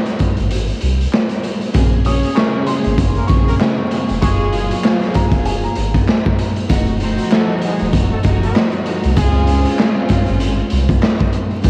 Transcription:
0.06 snare, closed hi-hat
0.19 kick, closed hi-hat
0.37 sub bass G#1, closed hi-hat
0.51 closed hi-hat
0.68 closed hi-hat
0.81 sub bass C2, closed hi-hat
1.01 closed hi-hat
1.13 snare, clap
1.29 closed hi-hat
1.43 closed hi-hat
1.61 closed hi-hat
1.74 sub bass A#1, string section C#3 A#3 C4 G#4, kick, closed hi-hat
2.05 string section C#3 A#3 C#4 G#4, trumpet section C#4 C#5, upright piano D#6, closed hi-hat
2.23 closed hi-hat
2.35 trumpet section A#3 A#4, upright piano C#6, snare, clap
2.66 trumpet section G#3 G#4, upright piano C6, closed hi-hat
2.84 sub bass G#1, closed hi-hat
2.98 kick, closed hi-hat
3.15 trumpet section A#3 A#4, closed hi-hat
3.27 sub bass A#1, string section C#3 A#3 C4, upright piano C#6, kick, closed hi-hat
3.31 string section G#4
3.47 trumpet section A#3 A#4, closed hi-hat
3.60 snare, clap
3.90 string section C#3 A#3 C4 G#4, closed hi-hat
4.08 sub bass F1, closed hi-hat
4.21 sub bass F#1, string section F#3 A#3 F4 G#4, trumpet section G#3 G#4, upright piano C#6, kick, closed hi-hat
4.52 closed hi-hat
4.70 closed hi-hat
4.84 snare, clap
5.01 snare, closed hi-hat
5.14 upright piano A#5, kick, closed hi-hat
5.31 sub bass F1, kick, closed hi-hat
5.45 upright piano G#5, closed hi-hat
5.63 upright piano A#5, closed hi-hat
5.75 sub bass G#1, upright piano A#5, closed hi-hat
5.94 kick, closed hi-hat
6.08 snare, clap
6.26 kick
6.38 closed hi-hat
6.56 closed hi-hat
6.69 sub bass F1, string section F3 A3 D#4 F#4, kick, closed hi-hat
6.87 closed hi-hat
7.00 string section F3 A3 D#4 F#4, trumpet section C4 C5, closed hi-hat
7.18 closed hi-hat
7.31 trumpet section A3 A4, snare, clap
7.62 trumpet section G#3 G#4, closed hi-hat
7.79 sub bass D#1, closed hi-hat
7.93 kick, closed hi-hat
8.11 trumpet section A3 A4
8.22 sub bass F1, string section F3 A3 D#4 F#4, kick, closed hi-hat
8.43 trumpet section A3 A4, closed hi-hat
8.56 snare, clap
8.72 closed hi-hat
8.84 string section F3 A3 D#4 F#4, closed hi-hat
9.04 sub bass C2, closed hi-hat
9.17 sub bass C#2, trumpet section G#3 G#4, string section G#3 C4 C#4 F4, kick, closed hi-hat
9.34 closed hi-hat
9.47 closed hi-hat
9.65 closed hi-hat
9.79 snare, clap
10.09 kick, closed hi-hat
10.26 sub bass G#1, closed hi-hat
10.40 closed hi-hat
10.70 sub bass C2, closed hi-hat
10.89 kick, closed hi-hat
11.03 snare, clap
11.19 kick, closed hi-hat
11.33 closed hi-hat
11.51 closed hi-hat
11.64 sub bass A#1, string section C#3 A#3 C4 G#4, kick, closed hi-hat

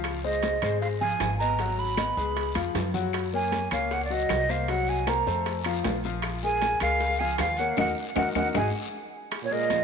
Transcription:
Already playing: upright bass C#2, grand piano F3 F4 F5
0.04 high bongo, high conga, high timbale, long guiro, claves, maracas
0.24 grand piano G#3 G#4 C5, flute D#5, high bongo, high conga
0.43 high bongo, high conga, high timbale, low timbale, short guiro, maracas
0.62 upright bass G#1, grand piano G#3 G#4 C5, high bongo, high conga, high timbale, short guiro, claves, maracas
0.81 flute F5, high bongo, high conga, long guiro, maracas
1.01 grand piano F3 F4 F5, flute G#5, high conga
1.20 upright bass G#1, high bongo, low bongo, high conga, high timbale, low timbale, short guiro, claves, maracas
1.39 grand piano B3 B4 D#5, flute A#5, high bongo, high conga, short guiro, maracas
1.59 grand piano F#3 F#4 F#5, high bongo, high conga, high timbale, long guiro, maracas
1.78 flute B5, high bongo, high conga
1.97 grand piano B3 B4 D#5, high bongo, high conga, high timbale, low timbale, short guiro, claves, maracas
2.17 upright bass C#2, grand piano G#3 G#4 B4, high bongo, high conga, short guiro, maracas
2.36 high bongo, high conga, high timbale, long guiro, maracas
2.55 upright bass F2, grand piano F3 F4 F5, high conga, high timbale, claves
2.75 upright bass F#2, high bongo, low bongo, high timbale, low timbale, short guiro, maracas
2.94 grand piano F#3 F#4 F#5, high bongo, low conga, short guiro, maracas
3.13 high bongo, high conga, high timbale, long guiro, claves, maracas
3.33 grand piano A#3 A#4 C#5, flute G#5, high bongo, high conga
3.52 high bongo, high conga, high timbale, low timbale, short guiro, maracas
3.71 upright bass C#2, grand piano A#3 A#4 C#5, flute F5, high bongo, high conga, high timbale, short guiro, claves, maracas
3.91 flute F#5, high bongo, high conga, long guiro, maracas
4.05 flute D5
4.10 grand piano F#3 F#4 F#5, flute D#5, high conga, maracas
4.29 upright bass C2, high bongo, low bongo, high conga, high timbale, low timbale, short guiro, claves, maracas
4.49 grand piano A#3 A#4 C5, flute F5, high bongo, high conga, short guiro, maracas
4.68 grand piano F#3 F#4 F#5, flute F#5, high bongo, high conga, high timbale, long guiro, maracas
4.88 flute G#5, high bongo, high conga
5.07 grand piano A#3 A#4 C5, flute A#5, high bongo, high conga, high timbale, low timbale, short guiro, claves, maracas
5.27 upright bass F2, grand piano A3 A4 C5, high bongo, high conga, short guiro, maracas
5.46 high bongo, high conga, high timbale, long guiro, maracas
5.64 grand piano F3 F4 F5, high conga, high timbale, claves
5.84 upright bass A#1, high bongo, low bongo, high conga, high timbale, low timbale, short guiro, maracas
6.04 grand piano F3 F4 F5, high bongo, high conga, short guiro, maracas
6.22 high bongo, high conga, high timbale, long guiro, claves, maracas
6.43 grand piano G#3 G#4 A#4, flute G#5, high bongo, high conga
6.61 high bongo, high conga, high timbale, low timbale, short guiro, maracas
6.80 upright bass C#2, grand piano G#3 G#4 A#4, flute F5, high bongo, high conga, high timbale, short guiro, claves, maracas
7.00 high bongo, high conga, long guiro, maracas
7.19 grand piano F3 F4 F5, flute G#5, high conga, maracas
7.38 upright bass D#2, flute F5, high bongo, low bongo, high conga, high timbale, low timbale, short guiro, claves, maracas
7.57 grand piano A#3 A#4 C#5, flute F#5, high bongo, high conga, short guiro, maracas
7.77 upright bass D#2, grand piano D#4 F#4 A#4, flute F#5, low bongo, high conga, high timbale, long guiro, claves, maracas
8.16 upright bass D#2, grand piano D#4 F#4 A#4, flute F#5, low bongo, high conga, high timbale, long guiro, claves, maracas
8.35 upright bass D#2, grand piano D#4 F#4 A#4, flute F#5, low bongo, high conga, high timbale, long guiro, claves, maracas
8.54 upright bass G#1, grand piano D#4 F#4 G#4, flute G#5, low bongo, high conga, high timbale, long guiro, claves, maracas
9.31 high bongo, high conga, high timbale, long guiro, claves, maracas
9.43 trombone A#2, flute C#5
9.51 trombone A#2, grand piano G#3 G#4 A#4, flute D#5, high bongo, high conga
9.70 grand piano F3 F4 F5, high bongo, high conga, high timbale, low timbale, short guiro, maracas

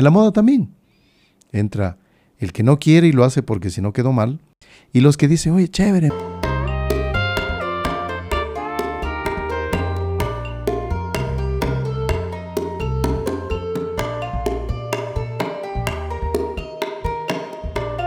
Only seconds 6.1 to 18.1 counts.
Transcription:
Already playing: upright bass F2, cuban tres A4
6.19 high bongo
6.43 upright bass C2, nylon-string guitar D#4, cuban tres D#4, trumpet C5, high bongo
6.67 nylon-string guitar G4, trumpet D#5, claves
6.90 cuban tres G4, high bongo
7.14 upright bass G2, nylon-string guitar C5, cuban tres F5, trumpet F5
7.37 upright bass F2, high bongo, claves
7.49 upright bass F2
7.61 nylon-string guitar F4, cuban tres C5, trumpet D5
7.84 upright bass F2, cuban tres F5, high bongo, low bongo
8.08 nylon-string guitar D#4, cuban tres A4, trumpet C5
8.31 upright bass D2, nylon-string guitar F4, trumpet D5, high bongo, claves
8.55 nylon-string guitar D4, cuban tres F4, trumpet A4
8.79 high bongo
9.02 upright bass D2, nylon-string guitar D#4, cuban tres G4, trumpet A#4, high bongo, claves
9.25 upright bass D#2, high bongo
9.37 upright bass D#2
9.49 nylon-string guitar D#4, cuban tres A#4, trumpet C5, high bongo
9.72 upright bass F2, cuban tres G4, high bongo, low bongo, claves
9.96 high bongo
10.20 upright bass A#1, cuban tres D4, high bongo
10.45 claves
10.67 cuban tres F4, high bongo
10.90 upright bass F2, cuban tres A#4
11.15 upright bass C2, high bongo, claves
11.27 upright bass C2
11.38 cuban tres G4
11.61 upright bass C2, cuban tres A#4, high bongo, low bongo
11.85 cuban tres A4
12.09 upright bass F2, high bongo, claves
12.32 cuban tres D#4
12.57 high bongo
12.80 upright bass C2, cuban tres A4, high bongo, claves
13.04 high bongo
13.15 upright bass F2
13.26 cuban tres C5, high bongo
13.50 upright bass F2, cuban tres A4, claves
13.75 low bongo
13.98 upright bass A#1, cuban tres D4, high bongo
14.22 cuban tres F4, claves
14.33 upright bass A#1
14.46 high bongo
14.69 upright bass A#2, cuban tres D5
14.93 high bongo, claves
15.16 upright bass A#2, cuban tres A4
15.39 cuban tres D5, high bongo, low bongo
15.63 cuban tres G4
15.75 upright bass A#1
15.87 upright bass D#2, high bongo, claves
16.10 cuban tres A#4
16.22 upright bass D#2
16.34 high bongo
16.57 upright bass D#3, cuban tres D#5, high bongo, claves
16.82 high bongo
17.04 upright bass D#3, cuban tres A#4, high bongo
17.28 cuban tres D#5, high bongo, low bongo, claves
17.53 high bongo
17.64 upright bass D#2
17.75 upright bass A#1, cuban tres D4, high bongo
17.98 cuban tres F4, claves

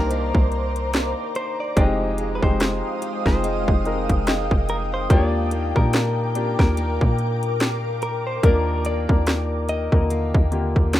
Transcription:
Already playing: 808-style bass C2, steel-string acoustic guitar C3 D#3 D4 G4, grand piano A#3 D4 D#4 G4, clean electric guitar A#4, ambient pad C5 A#5 D6
0.10 steel-string acoustic guitar D#3 A#3 D4, closed hi-hat
0.35 808-style bass C2, kick
0.52 closed hi-hat
0.76 closed hi-hat
0.93 steel-string acoustic guitar D#3 A#3 D4, snare, closed hi-hat
1.35 clean electric guitar C5, closed hi-hat
1.60 clean electric guitar D5
1.76 808-style bass F1, steel-string acoustic guitar F3, grand piano G#3 C4 D#4 G4, ambient pad G#3 F5 G5 D#6, clean electric guitar D#5, kick, closed hi-hat
2.18 steel-string acoustic guitar G#3, closed hi-hat
2.35 clean electric guitar B4
2.42 808-style bass F1, grand piano G#3 C4 D#4 G4, clean electric guitar C5, kick
2.60 steel-string acoustic guitar D#4, snare, closed hi-hat
3.02 steel-string acoustic guitar G4, closed hi-hat
3.26 808-style bass F1, grand piano G#3 C4 D#4 F4, clean electric guitar C5, kick, snare
3.43 steel-string acoustic guitar G#3 D#4 G4, closed hi-hat
3.68 808-style bass F1, kick
3.85 grand piano G#3 C4 D#4 A#4, closed hi-hat
4.09 808-style bass F1, kick, closed hi-hat
4.27 steel-string acoustic guitar G#3 D#4 G4, snare, closed hi-hat
4.51 808-style bass F1, kick
4.69 clean electric guitar A#4, closed hi-hat
4.94 clean electric guitar C5
5.10 808-style bass D#2, steel-string acoustic guitar D#3, grand piano A#3 D4 F4 G4, ambient pad A#4 D6, clean electric guitar C#5, kick, closed hi-hat
5.28 clean electric guitar D5
5.51 steel-string acoustic guitar A#3, closed hi-hat
5.75 808-style bass A#2, grand piano A#3 D4 F4 G4, clean electric guitar A#4, kick
5.93 steel-string acoustic guitar D4, snare, closed hi-hat
6.35 grand piano A#3 D4 F4 G4, steel-string acoustic guitar G4, closed hi-hat
6.59 808-style bass D#2, grand piano A#3 D4 F4 A#4, clean electric guitar A#4, kick, snare
6.77 steel-string acoustic guitar A#3 D4 G4, closed hi-hat
7.01 808-style bass A#2, kick
7.19 closed hi-hat
7.43 closed hi-hat
7.60 steel-string acoustic guitar A#3 D4 G4, snare, closed hi-hat
8.02 clean electric guitar A#4, closed hi-hat
8.27 clean electric guitar C5
8.43 808-style bass D#2, steel-string acoustic guitar D#3, grand piano A#3 D4 F4 A#4, clean electric guitar A#4, kick, closed hi-hat
8.85 steel-string acoustic guitar A#3, clean electric guitar D5, closed hi-hat
9.09 808-style bass D#2, grand piano A#3 D4 F4 A#4, kick
9.27 snare, closed hi-hat
9.68 steel-string acoustic guitar G4, clean electric guitar D#5, closed hi-hat
9.92 808-style bass D#2, grand piano D3 A#3 F4 A#4, kick
10.10 steel-string acoustic guitar A#3 G4, closed hi-hat
10.35 808-style bass D#2, kick
10.51 grand piano D3 A#3 F4 G4, closed hi-hat
10.76 808-style bass D#2, kick
10.93 steel-string acoustic guitar A#3 G4, snare, closed hi-hat

